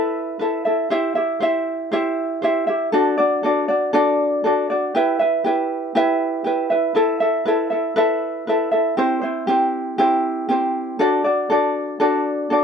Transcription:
Already playing: E4 A4 B4 E5
0.39 E4 A4 B4 E5
0.65 E4 A4 E5
0.90 E4 G4 C5 E5
1.15 E4 G4 E5
1.40 E4 G4 C5 E5
1.92 E4 G4 C5 E5
2.42 E4 G4 C5 E5
2.67 E4 G4 E5
2.92 D4 F#4 A4 D5
3.18 D4 F#4 D5
3.43 D4 F#4 A4 D5
3.68 D4 F#4 D5
3.93 D4 F#4 A4 D5
4.44 D4 F#4 A4 D5
4.70 D4 F#4 D5
4.95 E4 G4 B4 E5
5.19 E4 B4 E5
5.44 E4 G4 B4 E5
5.95 E4 G4 B4 E5
6.44 E4 G4 B4 E5
6.70 E4 B4 E5
6.95 E4 A4 B4 E5
7.20 E4 A4 E5
7.45 E4 A4 B4 E5
7.70 E4 A4 E5
7.96 E4 A4 B4 E5
8.47 E4 A4 B4 E5
8.71 E4 A4 E5
8.97 C4 E4 G4 C5
9.22 C4 E4 C5
9.47 C4 E4 G4 C5
9.98 C4 E4 G4 C5
10.49 C4 E4 G4 C5
10.99 D4 F#4 A4 D5
11.24 D4 F#4 D5
11.50 D4 F#4 A4 D5
12.00 D4 F#4 A4 D5
12.50 D4 F#4 A4 D5

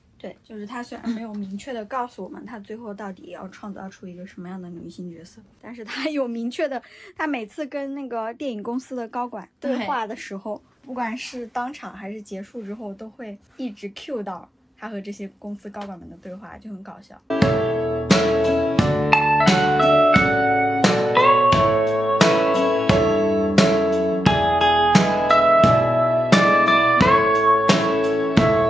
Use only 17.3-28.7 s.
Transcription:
Already playing: C#4 E4 G4
17.41 E1 E2 E4 A4 C#5, kick, closed hi-hat
18.10 E3 A3 C#4 E4 A4 C#5, snare, closed hi-hat
18.44 C#4 E4, closed hi-hat
18.78 D2 D3 F#4 A4 D5, kick, closed hi-hat
19.13 A5, closed hi-hat
19.40 E5
19.46 D3 A3 D4 F#4 A4 C#5 F#5, snare, closed hi-hat
19.80 D4 F#4 E5, closed hi-hat
20.14 A1 C#3 F#4 A4 D5 F#5, kick, closed hi-hat
20.84 B2 F#4 A4 D5, snare, closed hi-hat
21.17 C#5, closed hi-hat
21.52 A1 A2 E4 A4 C#5, kick, closed hi-hat
21.87 closed hi-hat
22.20 E3 A3 C#4 E4 A4 B4, snare, closed hi-hat
22.54 C#4 E4, closed hi-hat
22.89 E2 G2 E4 A4 C#5, kick, closed hi-hat
23.58 F#2 E4 A4 C#5, snare, closed hi-hat
23.92 closed hi-hat
24.26 E1 E2 E4 G#4 D5, kick, closed hi-hat
24.61 G#4, closed hi-hat
24.94 D3 G#3 B3 E4 G#4 B4, snare, closed hi-hat
25.29 E5, closed hi-hat
25.64 B1 B2 E4 G#4 D5, kick, closed hi-hat
26.32 D3 G#3 B3 E4 G#4 D5, snare, closed hi-hat
26.66 B3 E4 D5, closed hi-hat
27.01 A1 A2 E4 A4 C#5, kick, closed hi-hat
27.35 closed hi-hat
27.68 E3 A3 C#4 E4 A4 C#5, snare, closed hi-hat
28.04 closed hi-hat
28.37 E1 E2 E4 A4 E5, kick, closed hi-hat

